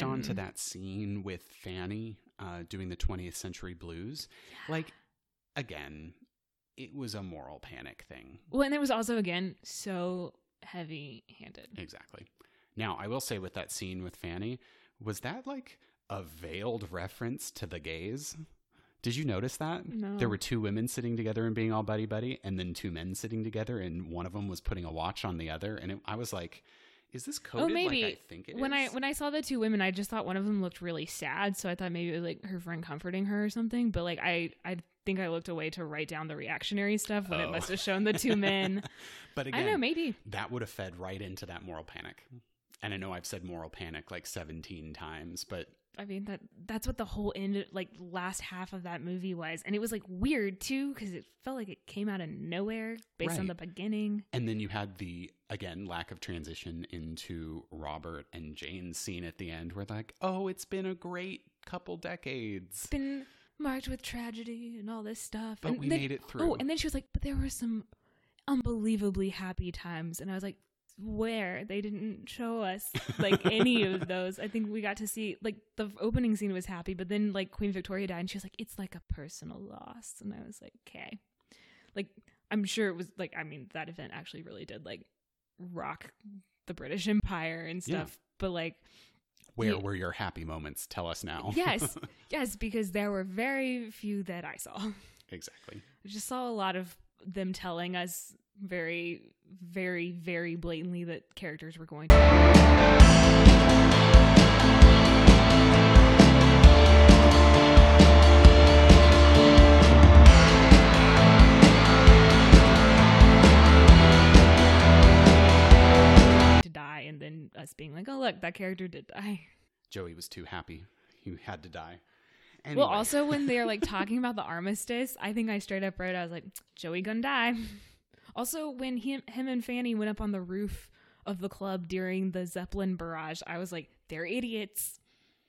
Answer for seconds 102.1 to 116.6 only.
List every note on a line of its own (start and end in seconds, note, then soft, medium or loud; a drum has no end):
102.10 102.25 D2 medium
102.10 102.53 D3 medium
102.10 102.76 D3 medium
102.10 102.31 F3 medium
102.10 102.76 F3 loud
102.10 102.31 A3 medium
102.10 102.77 A3 medium
102.10 102.32 D4 medium
102.10 102.76 D4 loud
102.10 102.32 E4 medium
102.10 102.31 A4 medium
102.10 102.32 E5 loud
102.28 102.52 F3 soft
102.28 102.52 D4 soft
102.28 102.52 E4 soft
102.28 102.31 C#5 medium
102.32 102.48 D2 medium
102.32 103.00 F3 medium
102.32 102.55 A3 soft
102.32 102.55 D4 medium
102.32 102.55 E4 medium
102.32 102.55 A4 medium
102.32 102.77 D5 medium
102.54 102.71 D2 medium
102.54 102.78 D3 medium
102.54 102.78 F3 medium
102.54 102.78 A3 medium
102.54 102.78 D4 medium
102.54 102.77 E4 loud
102.54 102.77 A4 loud
102.54 snare loud
102.54 closed hi-hat medium
102.77 102.93 G1 medium
102.77 102.99 D3 medium
102.77 103.00 F3 medium
102.77 102.99 A3 soft
102.77 103.00 D4 soft
102.77 102.99 E4 medium
102.77 102.99 A4 medium
102.77 102.99 C5 loud
103.00 103.19 A1 loud
103.00 103.23 A2 medium
103.00 103.23 E3 medium
103.00 103.23 A3 medium
103.00 106.59 C4 medium
103.00 103.22 C4 medium
103.00 103.22 E4 loud
103.00 106.59 E4 medium
103.00 106.59 A4 medium
103.00 103.21 A4 medium
103.00 106.59 C5 medium
103.00 kick loud
103.00 crash loud
103.22 103.42 A1 medium
103.22 103.43 A3 soft
103.22 103.44 C4 soft
103.22 103.44 E4 medium
103.22 103.45 A4 medium
103.22 ride medium
103.45 103.64 A1 loud
103.45 103.91 E3 medium
103.45 103.68 A3 medium
103.45 103.68 C4 medium
103.45 103.68 E4 medium
103.45 103.67 A4 medium
103.45 kick medium
103.45 snare medium
103.45 ride medium
103.58 snare soft
103.69 103.87 A1 medium
103.69 103.90 A3 medium
103.69 103.90 C4 medium
103.69 103.91 E4 medium
103.69 103.91 A4 medium
103.69 ride medium
103.90 104.09 A2 medium
103.90 104.14 A2 medium
103.90 104.14 E3 medium
103.90 104.14 A3 medium
103.90 104.14 C4 loud
103.90 104.13 E4 loud
103.90 104.12 A4 loud
103.90 ride loud
104.13 104.32 A1 medium
104.13 104.34 A3 medium
104.13 104.34 C4 medium
104.13 104.36 E4 medium
104.13 104.36 A4 medium
104.13 kick medium
104.13 ride medium
104.35 104.73 A1 medium
104.35 104.80 E3 medium
104.35 104.58 A3 medium
104.35 104.59 C4 medium
104.35 104.58 E4 medium
104.35 104.58 A4 medium
104.35 snare loud
104.35 ride loud
104.59 104.80 A3 medium
104.59 104.80 C4 medium
104.59 104.81 E4 medium
104.59 104.81 A4 medium
104.59 ride medium
104.81 105.00 A1 loud
104.81 105.04 A2 loud
104.81 105.04 E3 loud
104.81 105.04 A3 loud
104.81 105.04 C4 loud
104.81 105.04 E4 loud
104.81 105.03 A4 loud
104.81 kick loud
104.81 ride loud
105.04 105.23 A1 medium
105.04 105.24 A3 soft
105.04 105.25 C4 soft
105.04 105.26 E4 medium
105.04 105.27 A4 medium
105.04 ride medium
105.26 105.46 A1 loud
105.26 105.73 E3 medium
105.26 105.49 A3 medium
105.26 105.50 C4 medium
105.26 105.49 E4 medium
105.26 105.49 A4 medium
105.26 kick medium
105.26 snare loud
105.26 ride loud
105.50 105.68 A1 medium
105.50 105.70 A3 medium
105.50 105.71 C4 medium
105.50 105.70 E4 medium
105.50 105.71 A4 medium
105.50 ride medium
105.71 105.95 A2 medium
105.71 105.91 A2 medium
105.71 105.94 E3 medium
105.71 105.94 A3 loud
105.71 105.94 C4 loud
105.71 105.93 E4 loud
105.71 105.93 A4 medium
105.71 ride medium
105.94 106.14 A1 medium
105.94 106.16 A3 medium
105.94 106.17 C4 medium
105.94 106.17 E4 medium
105.94 106.17 A4 medium
105.94 kick medium
105.94 ride medium
106.17 106.55 C2 medium
106.17 106.62 E3 medium
106.17 106.40 A3 medium
106.17 106.39 C4 medium
106.17 106.38 E4 medium
106.17 106.38 A4 medium
106.17 snare loud
106.17 ride loud
106.39 106.61 A3 medium
106.39 106.63 C4 medium
106.39 106.63 E4 medium
106.39 106.63 A4 medium
106.39 ride medium
106.63 106.82 D2 loud
106.63 106.86 D3 medium
106.63 106.85 A3 medium
106.63 106.85 D4 loud
106.63 110.23 D4 medium
106.63 106.84 F4 loud
106.63 110.23 F4 medium
106.63 106.83 A4 loud
106.63 110.23 A4 medium
106.63 110.23 D5 medium
106.63 kick loud
106.63 ride loud
106.85 107.05 D2 loud
106.85 107.08 D4 medium
106.85 107.08 F4 medium
106.85 107.08 A4 medium
106.85 ride medium
107.08 107.27 D2 loud
107.08 107.53 D3 medium
107.08 107.31 A3 medium
107.08 107.31 D4 medium
107.08 107.30 F4 medium
107.08 107.29 A4 medium
107.08 kick medium
107.08 snare loud
107.08 ride medium
107.21 snare soft
107.31 107.50 D2 loud
107.31 107.54 A3 medium
107.31 107.52 D4 medium
107.31 107.53 F4 medium
107.31 107.53 A4 medium
107.31 ride medium
107.53 107.76 D3 medium
107.53 107.73 D3 loud
107.53 107.76 A3 medium
107.53 107.75 D4 loud
107.53 107.75 F4 loud
107.53 107.73 A4 loud
107.53 ride loud
107.75 107.95 D2 medium
107.75 107.98 D4 medium
107.75 107.99 F4 medium
107.75 107.98 A4 medium
107.75 kick medium
107.75 ride medium
107.98 108.36 D2 medium
107.98 108.43 D3 medium
107.98 108.21 A3 medium
107.98 108.22 D4 medium
107.98 108.21 F4 medium
107.98 108.20 A4 medium
107.98 snare loud
107.98 ride medium
108.21 108.44 A3 medium
108.21 108.42 D4 medium
108.21 108.43 F4 medium
108.21 108.43 A4 medium
108.21 ride medium
108.43 108.63 D2 loud
108.43 108.66 D3 loud
108.43 108.66 A3 medium
108.43 108.66 D4 loud
108.43 108.65 F4 loud
108.43 108.64 A4 loud
108.43 kick loud
108.43 ride loud
108.65 108.86 D2 medium
108.65 108.87 D4 soft
108.65 108.89 F4 medium
108.65 108.89 A4 medium
108.65 ride medium
108.88 109.08 D2 medium
108.88 109.33 D3 medium
108.88 109.12 A3 medium
108.88 109.12 D4 medium
108.88 109.11 F4 medium
108.88 109.10 A4 medium
108.88 kick medium
108.88 snare loud
108.88 ride loud
109.02 snare soft
109.11 109.32 D2 medium
109.11 109.35 D4 medium
109.11 109.35 F4 medium
109.11 109.34 A4 medium
109.11 ride medium
109.15 109.35 A3 medium
109.35 109.58 D3 medium
109.35 109.54 D3 medium
109.35 109.58 A3 loud
109.35 109.58 D4 loud
109.35 109.58 F4 medium
109.35 109.56 A4 loud
109.35 ride loud
109.58 109.76 D2 medium
109.58 109.80 D4 medium
109.58 109.81 F4 medium
109.58 109.80 A4 medium
109.58 kick medium
109.58 ride medium
109.79 110.18 D2 medium
109.79 110.24 D3 medium
109.79 110.03 A3 medium
109.79 110.03 D4 medium
109.79 110.04 F4 medium
109.79 110.03 A4 medium
109.79 snare medium
109.92 high tom medium
110.03 110.25 A3 medium
110.03 110.27 D4 soft
110.03 110.27 F4 medium
110.03 110.26 A4 medium
110.03 mid tom medium
110.15 floor tom medium
110.26 110.44 A1 loud
110.26 110.49 A2 medium
110.26 110.49 E3 medium
110.26 110.49 A3 loud
110.26 113.86 C4 medium
110.26 110.49 C4 medium
110.26 113.86 E4 medium
110.26 110.49 E4 loud
110.26 113.86 A4 medium
110.26 110.49 A4 loud
110.26 113.86 C5 medium
110.26 kick loud
110.26 crash loud
110.48 110.68 A1 medium
110.48 110.70 A3 soft
110.48 110.71 C4 medium
110.48 110.71 E4 medium
110.48 110.72 A4 medium
110.48 ride medium
110.71 110.90 A1 loud
110.71 111.16 E3 medium
110.71 110.94 A3 medium
110.71 110.94 C4 medium
110.71 110.93 E4 medium
110.71 110.93 A4 medium
110.71 kick medium
110.71 snare loud
110.71 ride medium
110.94 111.13 A1 loud
110.94 111.15 A3 medium
110.94 111.15 C4 medium
110.94 111.16 E4 medium
110.94 111.16 A4 medium
110.94 ride medium
111.16 111.39 A2 medium
111.16 111.35 A2 medium
111.16 111.39 E3 medium
111.16 111.39 A3 medium
111.16 111.39 C4 medium
111.16 111.39 E4 medium
111.16 111.38 A4 medium
111.16 ride medium
111.39 111.58 A1 medium
111.39 111.60 A3 medium
111.39 111.62 C4 medium
111.39 111.62 E4 medium
111.39 111.62 A4 medium
111.39 kick medium
111.39 ride medium
111.61 111.99 A1 medium
111.61 112.07 E3 medium
111.61 111.85 A3 medium
111.61 111.85 C4 medium
111.61 111.84 E4 medium
111.61 111.83 A4 medium
111.61 snare loud
111.61 ride loud
111.85 112.06 A3 medium
111.85 112.07 C4 soft
111.85 112.07 E4 medium
111.85 112.07 A4 medium
111.85 ride medium
112.07 112.26 A1 medium
112.07 112.30 A2 medium
112.07 112.30 E3 medium
112.07 112.30 A3 loud
112.07 112.31 C4 loud
112.07 112.30 E4 loud
112.07 112.29 A4 loud
112.07 kick loud
112.07 ride loud
112.30 112.49 A1 medium
112.30 112.51 A3 medium
112.30 112.52 C4 medium
112.30 112.52 E4 medium
112.30 112.53 A4 medium
112.30 ride medium
112.52 112.71 A1 medium
112.52 112.97 E3 medium
112.52 112.75 A3 medium
112.52 112.74 C4 medium
112.52 112.73 E4 medium
112.52 112.74 A4 medium
112.52 kick medium
112.52 snare loud
112.52 ride medium
112.64 snare soft
112.75 112.94 A1 medium
112.75 112.96 A3 medium
112.75 112.97 C4 medium
112.75 112.97 E4 medium
112.75 112.98 A4 medium
112.75 ride medium
112.97 113.21 A2 medium
112.97 113.17 A2 medium
112.97 113.20 E3 loud
112.97 113.20 A3 loud
112.97 113.19 C4 medium
112.97 113.19 E4 loud
112.97 113.18 A4 loud
112.97 ride loud
113.19 113.39 A1 medium
113.19 113.40 A3 medium
113.19 113.41 C4 medium
113.19 113.41 E4 medium
113.19 113.42 A4 medium
113.19 kick medium
113.19 ride medium
113.41 113.81 D2 loud
113.41 113.88 E3 medium
113.41 113.64 A3 medium
113.41 113.64 C4 medium
113.41 113.64 E4 medium
113.41 113.63 A4 medium
113.41 snare loud
113.41 ride loud
113.64 113.87 A3 medium
113.64 113.87 C4 medium
113.64 113.86 E4 medium
113.64 113.88 A4 medium
113.64 ride medium
113.87 114.07 E1 loud
113.87 115.69 E2 medium
113.87 115.70 B2 loud
113.87 114.11 E3 medium
113.87 114.11 G3 loud
113.87 116.61 B3 medium
113.87 114.36 B3 loud
113.87 114.11 E4 loud
113.87 116.61 E4 medium
113.87 116.61 G4 medium
113.87 114.12 G4 loud
113.87 116.61 B4 medium
113.87 114.10 B4 loud
113.87 kick loud
113.87 ride loud
114.11 114.31 E1 medium
114.11 114.33 E4 soft
114.11 114.34 G4 medium
114.11 114.34 B4 medium
114.11 ride medium
114.33 114.53 E1 medium
114.33 114.80 E3 medium
114.33 114.57 G3 medium
114.33 114.58 B3 medium
114.33 114.57 E4 medium
114.33 114.56 G4 medium
114.33 114.56 B4 medium
114.33 kick medium
114.33 snare loud
114.33 ride medium
114.57 114.77 E1 medium
114.57 114.80 G3 medium
114.57 114.81 B3 medium
114.57 114.78 E4 medium
114.57 114.79 G4 medium
114.57 114.79 B4 medium
114.57 ride medium
114.79 115.00 E2 medium
114.79 115.02 E3 loud
114.79 115.03 G3 loud
114.79 115.26 B3 loud
114.79 115.02 E4 loud
114.79 115.02 G4 medium
114.79 115.00 B4 medium
114.79 ride medium
115.02 115.21 E1 medium
115.02 115.23 E4 medium
115.02 115.24 G4 medium
115.02 115.24 B4 medium
115.02 kick medium
115.02 ride medium
115.23 115.63 E1 medium
115.23 115.70 E3 medium
115.23 115.47 G3 medium
115.23 115.48 B3 medium
115.23 115.48 E4 medium
115.23 115.48 G4 medium
115.23 115.46 B4 medium
115.23 snare loud
115.23 ride loud
115.47 115.70 G3 medium
115.47 115.71 B3 medium
115.47 115.70 E4 medium
115.47 115.70 G4 medium
115.47 115.71 B4 medium
115.47 ride medium
115.70 115.90 E1 loud
115.70 116.61 E2 loud
115.70 116.61 B2 loud
115.70 115.94 E3 loud
115.70 115.94 G3 medium
115.70 116.15 B3 loud
115.70 115.93 E4 medium
115.70 115.92 G4 loud
115.70 115.91 B4 loud
115.70 kick loud
115.70 ride loud
115.92 116.13 E1 medium
115.92 116.16 E4 soft
115.92 116.16 G4 medium
115.92 116.16 B4 medium
115.92 ride medium
116.15 116.35 E1 medium
116.15 116.59 E3 medium
116.15 116.39 G3 medium
116.15 116.39 B3 medium
116.15 116.40 E4 medium
116.15 116.39 G4 medium
116.15 116.38 B4 medium
116.15 kick medium
116.15 snare loud
116.15 ride loud
116.29 snare soft
116.39 116.59 E1 medium
116.39 116.60 G3 soft
116.39 116.61 B3 medium
116.39 116.61 E4 medium
116.39 116.61 G4 medium
116.39 116.61 B4 medium
116.39 ride medium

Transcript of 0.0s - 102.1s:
onto that scene with Fanny uh, doing the 20th Century Blues. Like, again, it was a moral panic thing. well and it was also again so heavy handed Exactly. Now, I will say with that scene with Fanny, was that like a veiled reference to the gays? Did you notice that? No. There were two women sitting together and being all buddy buddy, and then two men sitting together, and one of them was putting a watch on the other. And it, I was like, is this oh, coded oh maybe like I think it is? when i when i saw the two women i just thought one of them looked really sad so i thought maybe it was like her friend comforting her or something but like i i think i looked away to write down the reactionary stuff when Oh. it must have shown the two men but i again, don't know maybe that would have fed right into that moral panic. And I know I've said moral panic like 17 times, but I mean that that's what the whole end like last half of that movie was, and it was like weird too because it felt like it came out of nowhere based on the beginning. And then you had the again lack of transition into Robert and Jane's scene at the end, where like, "Oh, it's been a great couple decades." It's been marked with tragedy and all this stuff, But and we then- made it through. Oh, through. and then she was like, "But there were some unbelievably happy times," and I was like. Where they didn't show us like any of those. I think we got to see like the opening scene was happy, but then like Queen Victoria died, and she was like, "It's like a personal loss," and I was like, "Okay." Like I'm sure it was like I mean that event actually really did like rock the British Empire and Yeah. stuff, but like Where Yeah. were your happy moments? Tell us now. yes, yes, because there were very few that I saw. exactly. I just saw a lot of them telling us very, very, very blatantly that characters were going